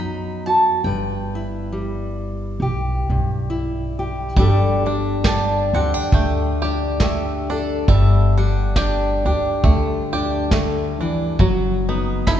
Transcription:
Already playing: F#2 F#3 B3 B4 B5
0.00 D#4
0.46 F#4 A5
0.84 G1 G2 B4 G5
1.35 E4
1.73 G3
2.60 B1 G4
3.09 B1 G2
3.50 E4
3.99 G4
4.37 G1 G2 G3 D4 G4 A4, kick
4.86 G3 D4
5.24 D4 G4 A5, kick, snare
5.73 D2 C4 G4 F#5
5.94 D4
6.12 D2 D3 A3 G5, kick
6.62 D4 G4
7.00 A3 G4 E5, kick, snare
7.50 D4 A4 D5
7.88 G1 G2 G3 E5, kick
8.38 G3 D4 F#5
8.76 D4 G4 G5, kick, snare
9.25 D2 D4 G4
9.64 D2 D3 A3, kick
10.13 D4 G4
10.51 D3 A3, kick, snare
11.00 E3 D4
11.39 F#1 F#3, kick
11.89 B3 D#4
12.27 D#4 E4 B5, kick, snare

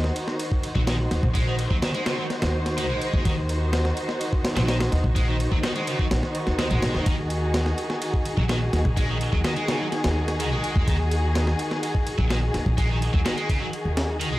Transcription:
Already playing: D#3 D#4 F#4 C5
0.04 snare
0.16 ride
0.28 snare
0.40 ride
0.52 kick
0.63 ride
0.75 A#1 F#3, kick
0.87 D#3, snare, ride
1.11 D#2, snare, ride
1.23 A#1, kick
1.35 G#3, kick, ride
1.47 D#3
1.59 ride
1.71 D#2 F#3, kick
1.82 D#3, snare, ride
1.95 G#3, ride
2.06 C#3, snare, ride
2.18 F#3
2.30 snare, ride
2.42 D#2, snare, ride
2.66 snare, ride
2.78 D#3, ride
2.90 A#1 G#3
3.02 ride
3.14 D#2, kick
3.25 D#2 D#3, kick, ride
3.49 ride
3.73 snare, ride
3.85 snare
3.97 ride
4.09 snare
4.21 ride
4.33 kick
4.45 snare, ride
4.56 A#1 F#3, snare, ride
4.68 D#3, snare, ride
4.80 snare, ride
4.92 D#2, snare, ride
5.04 A#1, kick
5.16 G#3, kick, ride
5.28 D#3
5.40 ride
5.52 D#2 F#3, kick
5.63 D#3, snare, ride
5.76 G#3, ride
5.87 C#3, ride
5.99 F#3, kick
6.11 A#1, snare, ride
6.23 snare
6.35 ride
6.47 D#2, snare
6.59 D#3, snare, ride
6.71 A#1 G#3, ride
6.82 A#1, snare, ride
6.95 D#2, snare
7.06 D#2 D#3 G#4, kick, ride
7.30 ride
7.54 snare, ride
7.66 snare
7.78 ride
7.90 snare
8.02 ride
8.14 kick
8.25 ride
8.37 A#1 F#3, kick
8.49 D#3, snare, ride
8.73 D#2, snare, ride
8.85 A#1, kick
8.97 G#3, kick, ride
9.09 D#3
9.21 ride
9.33 D#2 F#3, kick
9.44 D#3, snare, ride
9.56 G#3, ride
9.68 C#3, snare, ride
9.80 F#3
9.92 snare, ride
10.04 D#2, snare, ride
10.28 snare, ride
10.40 D#3, ride
10.52 A#1 G#3
10.64 ride
10.76 D#2, kick
10.87 D#2 D#3, kick, ride
11.11 ride
11.35 snare, ride
11.47 snare
11.59 ride
11.71 snare
11.83 ride
11.95 kick
12.07 ride
12.18 A#1 F#3, kick
12.30 D#3, snare, ride
12.54 D#2, snare, ride
12.66 A#1, kick
12.78 G#3, kick, ride
12.89 D#3
13.02 ride
13.13 D#2 F#3, kick
13.25 D#3, snare, ride
13.37 G#3, ride
13.49 C#3, kick, ride
13.60 F#3
13.73 ride
13.85 D#2
13.97 snare, ride
14.21 D#3, ride
14.32 A#1 G#3

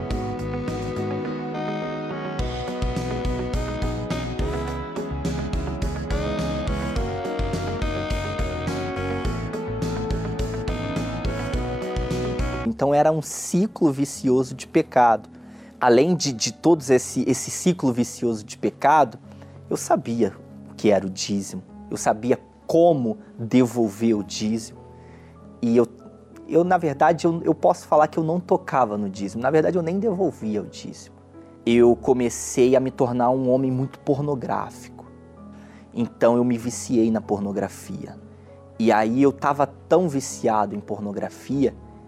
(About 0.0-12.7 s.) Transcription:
Already playing: C#3 G#3 B3 C#4 E4
0.10 G#1 D#3 G#3 B3 F#4, kick, closed hi-hat
0.39 G#1 D#3 G#3 B3 F#4, muted clean electric guitar stroke, closed hi-hat
0.54 B3
0.67 G#1 D#3 G#3 B3 D#4 F#4, snare, closed hi-hat
0.82 closed hi-hat
0.96 G#2 D#3 G#3 B3 F#4, muted clean electric guitar stroke, closed hi-hat
1.11 C#4
1.24 D#3 G#3 B3 F#4
1.39 muted clean electric guitar stroke
1.53 D#3 G#3 B3 D#4 F#4
1.68 G#3
1.82 D#3 G#3 B3 F#4, muted clean electric guitar stroke
2.10 D#3 F#3 G#3 B3 C#4 F#4
2.25 F#3
2.39 B1 B3 D#4 F#4, kick, crash
2.68 F#3 B3 D#4 F#4, closed hi-hat
2.82 B1, muted clean electric guitar stroke, kick
2.96 B1 B3 D#4 F#4, snare, closed hi-hat, tambourine
3.11 G#3
3.25 B1 B3 D#4 F#4, muted clean electric guitar stroke, kick, closed hi-hat
3.39 F#3
3.53 B1 B3 D#4 G#4, muted clean electric guitar stroke, kick, closed hi-hat
3.68 G#3
3.82 A#1 B3 D#4 G#4, kick, closed hi-hat
3.96 F#3 D#4 B4
4.10 B1 B3 C#4 D#4 F#4, snare, closed hi-hat, tambourine
4.39 C#2 D#3 G#3 B3 C#4 E4 G#4 B4, muted clean electric guitar stroke, kick, open hi-hat
4.45 E3
4.54 B3
4.68 B3, closed hi-hat
4.96 E3 F#3 G#3 B3 C#4 G#4, closed hi-hat
5.11 C#2, muted clean electric guitar stroke
5.24 C#2 E3 G#3 B3 C#4 G#4, snare, closed hi-hat, tambourine
5.39 G#3
5.53 C#2 E3 G#3 B3 C#4 E4, muted clean electric guitar stroke, kick, closed hi-hat
5.67 F#3
5.82 C#2 E3 G#3 B3 C#4 G#4, muted clean electric guitar stroke, kick, closed hi-hat
5.96 G#3
6.10 C#2 E3 G#3 B3 C#4 D#4 G#4, kick, closed hi-hat
6.25 G#3 E4 B4
6.39 C#2 E3 G#3 B3 C#4 G#4, snare, closed hi-hat, tambourine
6.67 C#2 E3 G#3 B3 C#4 E4 B4, muted clean electric guitar stroke, kick, open hi-hat
6.82 B3
6.96 F#1 A#3 C#4 F#4, kick, closed hi-hat
7.24 F#3 A#3 C#4 D#4, closed hi-hat
7.39 F#1, muted clean electric guitar stroke, kick
7.53 F#1 A#3 C#4 F#4, snare, closed hi-hat, tambourine
7.67 G#3
7.82 F#1 A#3 C#4 D#4 F#4, muted clean electric guitar stroke, kick, closed hi-hat
7.96 F#3
8.10 F#1 A#3 C#4 F#4, muted clean electric guitar stroke, kick, closed hi-hat
8.25 G#3
8.39 E1 A#3 C#4 F#4, kick, closed hi-hat
8.53 F#3 C#4 A#4
8.67 F#1 A#3 C#4 F#4, snare, closed hi-hat, tambourine
8.96 F#1 F#3 A#3 C#4 F#4 A#4, muted clean electric guitar stroke, open hi-hat
9.11 A#3
9.24 A1 E3 A3 B3 C#4 A4, kick, closed hi-hat
9.53 E3 G#3 A3 B3 C#4 A4, closed hi-hat
9.68 A1, muted clean electric guitar stroke
9.81 A1 E3 A3 B3 C#4 A4, snare, closed hi-hat, tambourine
9.96 A3
10.10 A1 E3 A3 B3 C#4 A4, muted clean electric guitar stroke, kick, closed hi-hat
10.25 G#3
10.39 A1 E3 A3 B3 C#4 A4, muted clean electric guitar stroke, kick, closed hi-hat
10.54 A3
10.67 G#1 E3 A3 B3 C#4 D#4 A4, kick, closed hi-hat
10.82 E3 C#4 B4
10.96 A1 E3 A3 B3 C#4 A4, snare, closed hi-hat, tambourine
11.24 A1 E3 A3 B3 C#4 A4 B4, muted clean electric guitar stroke, kick, open hi-hat
11.39 B3
11.53 B1 F#3 B3 D#4, kick, closed hi-hat
11.81 F#3 B3 D#4, closed hi-hat
11.96 B1, muted clean electric guitar stroke, kick
12.10 B1 F#3 B3 F#4, snare, closed hi-hat, tambourine
12.25 G#3
12.39 B1 F#3 B3 C#4 D#4, muted clean electric guitar stroke, kick, closed hi-hat
12.53 F#3

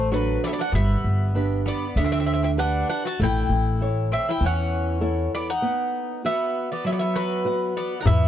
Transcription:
Already playing: A1 A3
0.12 F#3 D4 F#4 A4 B4
0.44 B3 C4 D5 E5
0.49 B3 D5
0.59 D4 F#5
0.72 G1 G3 B3 E5
1.04 G1
1.35 D4 G4 B4
1.66 B3 D5
1.96 D2 D3 B3 E5
2.04 C4 E5
2.12 C4 E5
2.20 C4 E5
2.26 C4 E5
2.33 C4 E5
2.43 C4 E5
2.57 D4 G4 B4 F#5
2.89 D4 F#5
3.05 F#4 A5
3.20 A1 A3 E4 G5
3.49 A1
3.81 E4 A4 C#5
4.12 C4 E5
4.29 E4 G5
4.41 E2 E3 C#4
4.46 F#5
5.01 E4 A4 C#5
5.35 B3 D5
5.50 D#4 F#5
5.62 B3
6.24 B3 F#4 B4 E5 F#5
6.72 B3 D5
6.84 F#3 B3 E5
6.92 B3 D5
6.99 B3 E5
7.16 F#3 B4
7.45 F#4 B4 F#5
7.77 B3 D5
8.01 D#4 F#5
8.05 E2 E3 B3 E5, darbuka dum

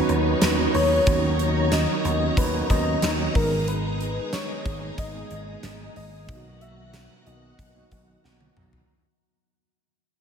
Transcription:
Already playing: D#3 F#3 B3 C#4 D#4 F#4 B4 C#5
0.09 D#2, closed hi-hat
0.42 D#2, snare, closed hi-hat, tambourine
0.74 D#2 C#5, open hi-hat
1.06 D#2 D#3 F#3 B3 C#4 F#4 A#5, kick, closed hi-hat
1.39 closed hi-hat
1.72 D#5, snare, closed hi-hat, tambourine
2.04 D#2 D#3 F#3 B3 C#4 F#4, closed hi-hat
2.37 D#2 B4, kick, closed hi-hat
2.53 D#3 F#3 B3 C#4 F#4
2.70 D#2 D#5, kick, closed hi-hat
3.02 D#2, snare, closed hi-hat, tambourine
3.35 G#1 D#3 G#3 B3 D#4 G#4 A#4, kick, open hi-hat
3.68 B4, closed hi-hat
4.01 closed hi-hat
4.33 C#5, snare, closed hi-hat, tambourine
4.65 G#1 D#3 G#3 A#3 B3 G#4, kick, closed hi-hat
4.98 G#1 D#5, kick, closed hi-hat
5.14 D#3 G#3 A#3 B3 G#4
5.31 G#1, closed hi-hat
5.63 G#1, snare, closed hi-hat, tambourine
5.96 G#1 D#5, open hi-hat
6.28 B1 B2 D#3 F#3 A#3 B3 F4 F#4 F#5, kick, closed hi-hat
6.36 F#4
6.61 E5, closed hi-hat
6.93 snare, closed hi-hat, tambourine
7.26 B1 D#3 F#3 A#3 B3 F#4 D#5, closed hi-hat
7.59 B1, kick, closed hi-hat
7.75 D#3 F#3 A#3 B3 F#4
7.91 B1, kick, closed hi-hat
8.24 B1 F#5, snare
8.41 high tom
8.57 B1 A#5, mid tom
8.73 floor tom

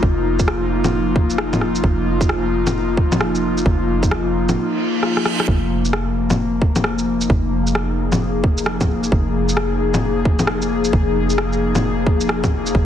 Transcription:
Already playing: F3 A#3 D#4 F4
0.03 F1, kick
0.39 kick, shaker
0.48 cross-stick
0.84 low bongo, shaker
1.16 kick
1.30 shaker
1.38 cross-stick
1.53 low bongo, shaker
1.61 cross-stick
1.75 shaker
1.84 F1, kick
2.21 kick, shaker
2.29 cross-stick
2.67 low bongo, shaker
2.97 kick
3.12 low bongo, shaker
3.21 cross-stick
3.35 shaker
3.58 shaker
3.66 F1, kick
4.03 kick, shaker
4.11 cross-stick
4.49 low bongo, shaker
4.57 reverse cymbal
5.03 cross-stick
5.17 cross-stick
5.25 cross-stick
5.40 cross-stick
5.48 F1 F3, kick
5.56 A#3
5.85 shaker
5.93 cross-stick
6.30 low bongo, shaker
6.62 kick
6.70 D#4
6.76 low bongo, shaker
6.84 cross-stick
6.99 shaker
7.21 shaker
7.30 F1, kick
7.42 G#4
7.67 shaker
7.75 cross-stick
8.12 low bongo, shaker
8.44 kick
8.58 shaker
8.66 cross-stick
8.81 kick, low bongo, shaker
9.03 shaker
9.12 F1, kick
9.49 shaker
9.57 cross-stick
9.94 low bongo, shaker
10.25 kick
10.39 low bongo, shaker
10.47 cross-stick
10.62 shaker
10.84 shaker
10.93 F1, kick
11.30 shaker
11.38 cross-stick
11.52 shaker
11.75 low bongo, shaker
12.06 kick
12.21 shaker
12.29 cross-stick
12.44 kick, low bongo, shaker
12.66 shaker
12.75 F1, kick

